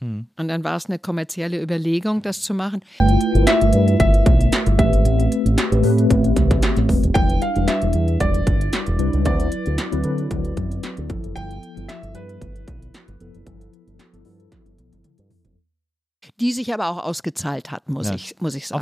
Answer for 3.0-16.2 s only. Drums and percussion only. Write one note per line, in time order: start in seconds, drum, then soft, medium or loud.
3.09 closed hi-hat medium
3.21 closed hi-hat medium
3.35 closed hi-hat soft
3.47 snare loud
3.47 closed hi-hat medium
3.61 closed hi-hat medium
3.73 closed hi-hat medium
3.88 closed hi-hat medium
4.00 kick medium
4.00 closed hi-hat medium
4.14 closed hi-hat soft
4.26 kick medium
4.26 closed hi-hat medium
4.41 closed hi-hat soft
4.52 snare loud
4.52 closed hi-hat medium
4.66 closed hi-hat medium
4.79 kick loud
4.79 closed hi-hat medium
4.93 closed hi-hat soft
5.05 closed hi-hat medium
5.20 closed hi-hat medium
5.32 closed hi-hat medium
5.46 closed hi-hat medium
5.58 snare loud
5.58 closed hi-hat medium
5.72 closed hi-hat soft
5.83 open hi-hat medium
5.98 closed hi-hat medium
6.10 kick medium
6.10 closed hi-hat medium
6.24 closed hi-hat soft
6.36 kick medium
6.36 snare soft
6.36 closed hi-hat medium
6.51 kick loud
6.51 snare soft
6.51 closed hi-hat soft
6.62 snare loud
6.62 closed hi-hat medium
6.77 snare soft
6.77 closed hi-hat medium
6.89 kick medium
6.89 open hi-hat medium
7.03 closed hi-hat soft
7.15 kick loud
7.15 closed hi-hat medium
7.29 closed hi-hat soft
7.42 closed hi-hat medium
7.56 closed hi-hat soft
7.68 snare loud
7.68 closed hi-hat medium
7.82 closed hi-hat medium
7.93 closed hi-hat medium
8.08 closed hi-hat soft
8.20 kick medium
8.20 closed hi-hat medium
8.34 closed hi-hat soft
8.47 kick medium
8.47 closed hi-hat medium
8.61 closed hi-hat medium
8.73 snare loud
8.73 closed hi-hat loud
8.86 closed hi-hat soft
8.99 closed hi-hat medium
9.13 closed hi-hat soft
9.25 kick loud
9.25 closed hi-hat medium
9.40 closed hi-hat medium
9.52 closed hi-hat medium
9.66 closed hi-hat medium
9.78 snare loud
9.78 closed hi-hat medium
9.92 closed hi-hat medium
10.04 closed hi-hat medium
10.18 closed hi-hat soft
10.31 kick medium
10.31 closed hi-hat medium
10.45 closed hi-hat soft
10.57 kick medium
10.57 closed hi-hat medium
10.71 closed hi-hat medium
10.83 snare loud
10.83 closed hi-hat medium
10.97 closed hi-hat soft
11.10 kick medium
11.10 closed hi-hat medium
11.24 closed hi-hat medium
11.36 closed hi-hat medium
11.51 closed hi-hat medium
11.63 closed hi-hat medium
11.77 closed hi-hat soft
11.89 snare loud
11.89 closed hi-hat medium
12.03 closed hi-hat medium
12.15 closed hi-hat medium
12.29 closed hi-hat medium
12.41 kick medium
12.41 closed hi-hat medium
12.56 closed hi-hat soft
12.68 kick medium
12.68 closed hi-hat medium
12.82 closed hi-hat medium
12.94 snare loud
12.94 closed hi-hat medium
13.08 closed hi-hat medium
13.20 closed hi-hat medium
13.35 closed hi-hat soft
13.47 kick loud
13.47 closed hi-hat medium
13.61 closed hi-hat medium
13.73 closed hi-hat medium
13.88 closed hi-hat soft
13.99 snare loud
13.99 closed hi-hat medium
14.14 closed hi-hat medium
14.25 open hi-hat medium
14.40 closed hi-hat medium
14.52 kick medium
14.52 snare medium
14.52 closed hi-hat medium
14.66 closed hi-hat soft
14.78 closed hi-hat medium
14.78 high tom medium
14.92 closed hi-hat medium
14.92 high tom medium
15.04 closed hi-hat medium
15.04 mid tom medium
15.18 closed hi-hat medium
15.30 floor tom medium
15.30 open hi-hat medium
15.45 closed hi-hat soft
15.45 floor tom medium